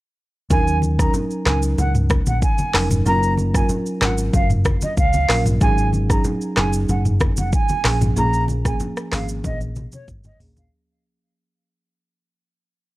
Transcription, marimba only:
0.50 F#3 C#4 D#4 A#4
0.99 F#3 C#4 D#4 A#4
1.46 F#3 C#4 D#4 A#4
2.74 F#3 C#4 D#4 A#4
3.06 F#3 C#4 F4 A#4
3.54 F#3 C#4 F4 A#4
4.01 F#3 C#4 F4 A#4
5.29 F#3 C#4 F4 A#4
5.61 F#3 C#4 D#4 G#4
6.09 F#3 C#4 D#4 G#4
6.57 F#3 C#4 D#4 G#4
7.84 F3 A#3 C#4 G#4
8.16 F3 A#3 C#4 G#4
8.65 F3 A#3 C#4 G#4
9.12 F3 A#3 C#4 G#4
10.40 F3 A#3 C#4 G#4

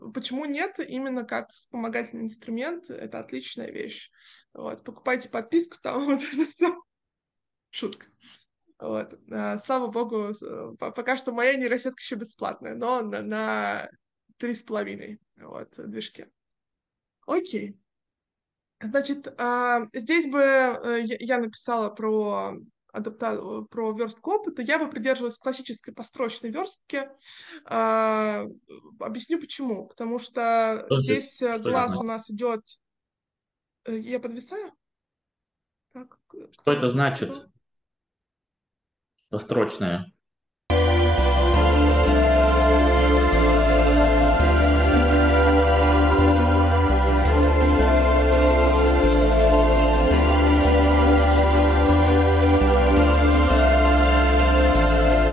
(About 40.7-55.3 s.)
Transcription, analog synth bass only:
Already playing: E2
41.18 C2
41.53 D2
42.07 C2
43.32 A1
44.39 D2
44.93 D2
46.18 E2
46.89 C2
47.25 D2
47.79 C2
49.03 A1
50.10 D2
50.65 D2
51.89 E2
52.61 C2
52.96 D2
53.50 C2
54.75 A1

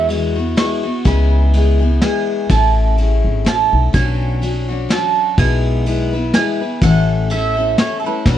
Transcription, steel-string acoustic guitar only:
Already playing: E3 B3 E4 F#4
0.09 G#3 B3 E4 F#4
0.36 B3 E4 F#4
0.57 G#3 B3 E4 F#4
0.83 B3 E4 F#4
1.05 C#3 G#3 B3 E4 G#4
1.54 G#3 B3 E4 G#4
1.80 B3 E4 G#4
2.02 G#3 B3 E4 G#4
2.50 A3 C#4 E4
2.97 A3 C#4 E4 G#4
3.45 A3 C#4 E4
3.93 B2 F#3 C#4 D4 F#4
4.42 F#3 C#4 D4 F#4
4.68 C#4 D4 F#4
4.89 F#3 C#4 D4 F#4
5.38 B2 G#3 B3 E4 B4
5.86 G#3 B3 E4 B4
6.13 B3 E4 B4
6.35 G#3 B3 E4 B4
6.61 B3 E4 B4
6.83 A2 E3 A3 C#4 E4 A4
7.30 A3 C#4 E4 A4
7.57 A3 C#4 E4 A4
7.78 A3 C#4 E4 A4
8.04 A3 C#4 E4 A4
8.26 B2 F#3 D4 F#4 B4

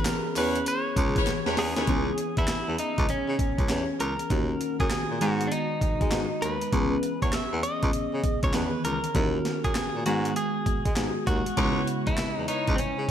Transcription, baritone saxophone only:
0.36 E2
0.96 C#2
1.46 E2
1.57 E2
1.76 D#2
1.88 C#2
2.37 E2
2.68 E2
2.98 C#2
3.09 C#3
3.28 C#3
3.58 C#2
3.69 E2
4.00 C#2
4.30 D#2
4.80 F#2
5.10 A#2
5.21 G#2
5.81 G#3
6.01 G#3
6.12 G#2
6.43 D#2
6.73 C#2
7.22 E2
7.52 E2
7.83 C#2
7.94 C#3
8.13 C#3
8.43 C#2
8.54 E2
8.85 C#2
9.15 D#2
9.64 F#2
9.95 A#2
10.06 G#2
10.66 G#3
10.86 G#3
10.96 G#2
11.27 D#2
11.57 C#2
12.07 E2
12.37 E2
12.68 C#2
12.79 C#3
12.98 C#3

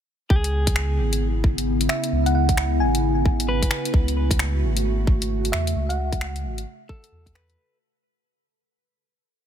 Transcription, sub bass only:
0.30 C#2
0.98 G#1
2.12 C#2
2.80 G#1
3.94 C#2
4.62 G#1
5.53 E2
5.76 C#2
6.44 G#1
7.12 E2

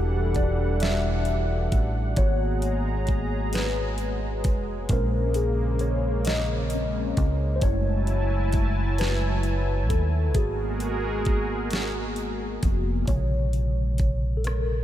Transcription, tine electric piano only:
Already playing: G3 D4 F#4 G4 A4
0.36 D5
0.82 G3 D4 F#4 E5
2.18 A#3 B3 F#4 C#5
3.54 B4
4.91 G#3 C#4 A#4 C5
5.36 G#4
5.81 C#5
6.27 D#5
6.73 G#3 C4 C#4
7.56 C5
7.63 G#3 A3 E4 C#5
8.99 B4
9.89 A4
10.35 A#3 B3 F#4 G#4
12.63 A#3 B3 F#4
13.08 C3 C#3 G#3 C#5
14.37 A4
14.45 A#4

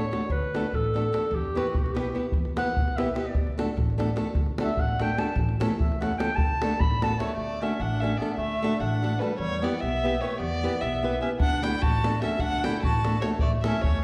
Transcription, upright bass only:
0.30 D2
0.74 A1
1.31 E2
1.74 B1
2.33 E2
2.77 B1
3.34 D2
3.77 A1
4.35 D2
4.78 A1
5.36 A1
5.79 E2
6.36 D2
6.79 A1
7.37 D2
7.80 A1
8.37 D2
8.80 A1
9.38 E2
9.82 B1
10.40 E2
10.82 B1
11.39 D2
11.83 A1
12.40 D2
12.83 A1
13.41 A1
13.83 E2

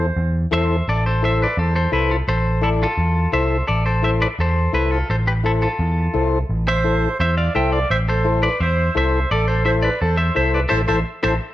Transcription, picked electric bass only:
0.16 E2
0.52 E2
0.88 A1
1.57 E2
1.93 C2
2.28 A1
2.98 E2
3.33 C2
3.69 A1
4.39 E2
4.73 C2
5.10 A1
5.79 E2
6.15 C2
6.49 A1
7.20 E2
7.56 C2
7.90 A1
8.60 E2
8.96 C2
9.31 A1
10.02 E2
10.37 C2
10.72 A1
10.89 A1
11.25 A1

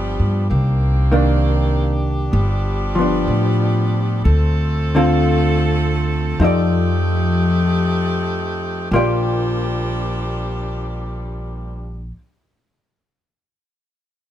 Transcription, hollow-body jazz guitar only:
Already playing: F3 B3 D4
1.12 D#3 A#3 D4
2.95 F3 B3
3.01 D4
4.95 D3 C4 F4 A4
6.40 F3 D#4 A4
6.44 D5
8.93 A#3 F4 G4 D5

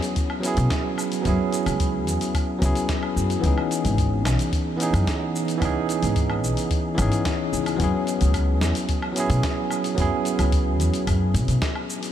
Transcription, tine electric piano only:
Already playing: F#3 B3 C#4 E4 G#4
0.40 F#3 B3 C#4
0.46 E4 G#4
1.22 F#3 B3 C#4
1.27 E4 G#4
2.58 F#3 B3 C#4
2.64 E4 G#4
3.40 E3 B3 C#4
3.45 D#4 G#4
4.76 E3 B3 C#4
4.81 D#4 G#4
5.58 E3 B3 C#4
5.63 D#4 G#4
6.95 E3 B3 C#4
7.00 D#4 G#4
7.76 F#3 B3 C#4
7.82 E4 G#4
9.13 F#3 B3 C#4
9.18 E4 G#4
9.95 F#3 B3 C#4
10.00 E4 G#4

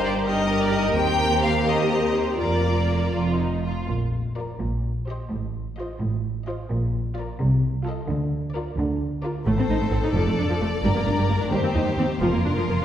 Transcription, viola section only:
Already playing: C5
0.27 A#4
0.96 G4
2.40 F4
4.36 F4
5.08 G4
5.78 F4
6.48 F4
7.17 F4
7.86 F4
8.55 F4
9.24 F4
9.46 A3
9.59 C4
9.70 D#4
9.80 A3
9.92 C4
10.03 D#4
10.15 F3
10.26 A3
10.38 D4
10.49 F3
10.61 A3
10.84 G3
10.95 A#3
11.06 D4
11.18 G3
11.29 A#3
11.41 D4
11.52 G3
11.63 C4
11.74 D#4
11.85 G3
11.98 C4
12.21 F3
12.33 A#3
12.45 D4
12.57 F3
12.69 A#3

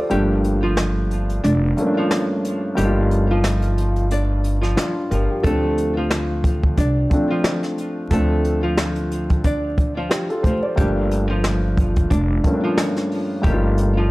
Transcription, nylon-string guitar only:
0.11 G3 G4
0.63 F3 F4
1.44 D4 D5
1.97 F3 F4
2.77 G3 G4
3.31 F3 F4
4.11 D4 D5
4.61 F3 F4
5.43 A3 A4
5.97 F3 F4
6.77 D4 D5
7.30 F3 F4
8.11 A3 A4
8.63 F3 F4
9.44 D4 D5
9.97 F3 F4
10.77 G3 G4
11.30 F3 F4
12.10 D4 D5
12.64 F3 F4
13.43 G3 G4
13.97 F3 F4

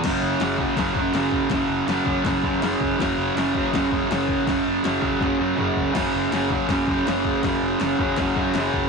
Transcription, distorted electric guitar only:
0.04 F#2 C#3 F#3
0.40 F#2 C#3 F#3
0.58 F#3
0.62 C#3
0.77 F#2 C#3 F#3
0.95 F#3
0.99 C#3
1.14 F#2 C#3 F#3
1.50 F#2 C#3 F#3
1.87 F#2 C#3 F#3
2.05 C#3 F#3
2.24 F#2 C#3 F#3
2.44 C#3 F#3
2.61 F#2 C#3 F#3
2.98 F#2 C#3 F#3
3.36 F#2 C#3 F#3
3.54 F#3
3.58 C#3
3.72 F#2 C#3
3.77 F#3
3.90 C#3 F#3
4.08 F#2 C#3
4.12 F#3
4.46 F#2 C#3 F#3
4.83 F#2 C#3
4.87 F#3
5.01 F#3
5.05 C#3
5.20 F#2 C#3
5.24 F#3
5.38 F#3
5.42 C#3
5.56 F#2 C#3
5.61 F#3
5.92 F#2 C#3 F#3
6.31 F#2 C#3
6.36 F#3
6.50 C#3 F#3
6.67 F#2 C#3
6.72 F#3
6.87 F#3
6.91 C#3
7.05 F#2 C#3 F#3
7.43 F#2 C#3 F#3
7.80 F#2 C#3 F#3
7.99 F#3
8.03 C#3
8.19 F#2 C#3 F#3
8.36 F#3
8.40 C#3
8.55 F#2 C#3
8.60 F#3

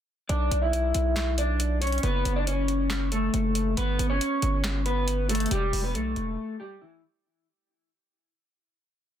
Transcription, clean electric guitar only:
0.29 D4 D5
0.62 E4 E5
1.38 D4 D5
1.81 C#4 C#5
2.04 B3 B4
2.36 D4 D5
2.47 C#4 C#5
3.12 A3 A4
3.77 B3 B4
4.10 C#4 C#5
4.86 B3 B4
5.29 A3 A4
5.51 G3 G4
5.84 B3 B4
5.94 A3 A4
6.60 G3 G4
6.81 E3 E4

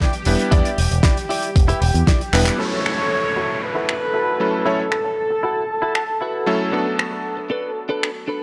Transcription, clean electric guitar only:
0.00 E4 G4 D5
0.25 muted clean electric guitar stroke
0.51 E4 G4 D5
1.03 E4 G4 D5
1.29 E4 G4 D5
1.68 E4 G4 B4
1.82 G5
1.94 muted clean electric guitar stroke
2.07 E4 G4 D5
2.33 muted clean electric guitar stroke
2.59 E4 F#4 A4
2.84 muted clean electric guitar stroke
2.97 muted clean electric guitar stroke
3.23 muted clean electric guitar stroke
3.36 E4 F#4 A4
3.75 E4 F#4 B4
4.14 E4 F#4 A4
4.65 E4 F#4 A4
4.91 muted clean electric guitar stroke
5.04 muted clean electric guitar stroke
5.30 muted clean electric guitar stroke
5.43 E4 F#4 A4
5.82 E4 F#4 A4
5.96 A5
6.21 E4 F#4 B4 F#5
6.47 C#5
6.72 D4 A4 B4
6.98 muted clean electric guitar stroke
7.11 muted clean electric guitar stroke
7.37 muted clean electric guitar stroke
7.50 D4 A4 B4
7.89 D4 A4 B4
8.27 D4 A4 B4

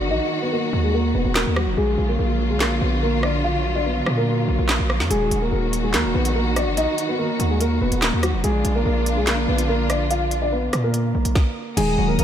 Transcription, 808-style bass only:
0.00 F#1
0.11 A#1
0.73 D#2
1.15 D#1
1.25 D#1
1.46 D#2
1.67 F1
1.77 A#1
1.98 A#1
2.19 A#1
2.50 B1
2.66 A#1
2.81 A#1
4.06 A#2
4.48 A#1
4.58 A#1
4.79 A#1
5.00 F2
5.11 D#1
5.31 D#1
5.52 D#1
5.94 D#2
6.04 D#1
6.15 A#1
6.67 F#1
6.77 A#1
7.40 D#2
7.81 D#1
7.92 D#1
8.13 D#2
8.33 F1
8.44 A#1
8.65 A#1
8.86 A#1
9.17 B1
9.32 A#1
9.48 A#1
10.73 A#2
11.15 A#1
11.25 A#1
11.77 D#1
11.98 D#1
12.19 D#1

